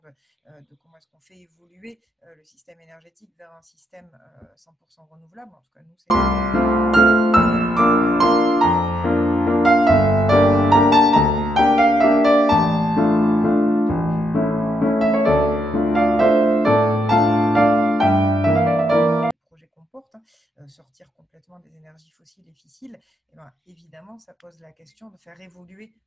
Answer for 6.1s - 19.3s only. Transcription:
\new Staff \with { instrumentName = "Grand piano" } { \time 3/4 \key d \minor \tempo 4 = 137 << { c'''2 f'''4 | e'''4 d'''4 c'''4 | bes''2 r8 f''8 | e''4 d''4 bes''8 a''8 |
bes''4 g''8 f''8 e''8 d''8 | a''2.~ | a''2 r8 e''16 cis''16 | <a' d''>4. <d'' f''>8 <c'' e''>4 |
<a' d''>4 <f'' a''>4 <d'' f''>4 | <e'' g''>4 e''16 f''16 d''16 e''16 <bes' d''>8. f''16 | } \\ { c,4 <a c' f'>4 <a c' f'>4 | bes,,4 <bes d' f'>4 <bes d' f'>4 | f,4 <bes d' f'>4 <bes d' f'>4 | g,,4 <bes d' g'>4 <bes d' g'>4 |
d,4 <bes d' g'>4 <bes d' g'>4 | a,,4 <a d' f'>4 <a d' f'>4 | a,,4 <a cis' e'>4 <a cis' e'>4 | d,4 <a d' f'>4 <a d' f'>4 |
a,4 <a d' f'>4 <a d' f'>4 | g,4 <e bes e'>4 <e bes e'>4 | } >> }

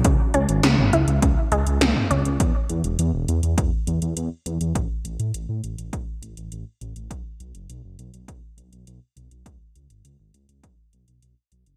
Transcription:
<<
  \new Staff \with { instrumentName = "Synth arpeggio sound" } { \clef bass \time 4/4 \key cis \minor \tempo 4 = 102 cis8 cis'8 cis8 e'8 cis8 gis8 cis8 cis'8 | r1 | r1 | r1 |
r1 | }
  \new Staff \with { instrumentName = "Detuned saw bass" } { \clef bass \time 4/4 \key cis \minor cis,16 r16 cis,16 gis,,16 cis,16 gis,,16 cis,16 cis,16 cis,16 r16 cis,16 cis,16 cis,16 r16 cis,16 cis,16 | e,16 r16 e,16 e,,16 e,16 e,,16 e,16 e,16 e,16 r16 e,16 e,16 e,16 r16 e,16 e,16 | a,,16 r16 a,,16 a,16 a,,16 a,16 a,,16 a,,16 a,,16 r16 a,,16 a,,16 a,,16 r16 a,,16 a,,16 | b,,16 r16 b,,16 fis,,16 b,,16 fis,,16 b,,16 b,,16 b,,16 r16 b,,16 b,,16 b,,16 r16 b,,16 b,,16 |
cis,16 r16 cis,16 gis,,16 cis,16 gis,,16 cis,16 cis,16 b,,16 r16 b,,16 b,,16 b,,16 r16 b,,16 fis,,16 | }
  \new DrumStaff \with { instrumentName = "Drums" } \drummode { \time 4/4 <hh bd>8 hh16 hh16 <hh sn>16 toml16 hh16 hh16 <hh bd>8 hh16 hh16 <hh sn>16 toml16 hh16 hh16 | <hh bd>8 hh16 hh16 hh8 hh16 hh16 <hh bd>8 hh16 hh16 hh8 hh16 hh16 | <hh bd>8 hh16 hh16 hh8 hh16 hh16 <hh bd>8 hh16 hh16 hh8 hh16 hh16 | <hh bd>8 hh16 hh16 hh8 hh16 hh16 <hh bd>8 hh16 hh16 hh8 hh16 hh16 |
<hh bd>8 hh16 hh16 hh8 hh16 hh16 <hh bd>8 hh16 hh16 hh8 hh16 hh16 | }
>>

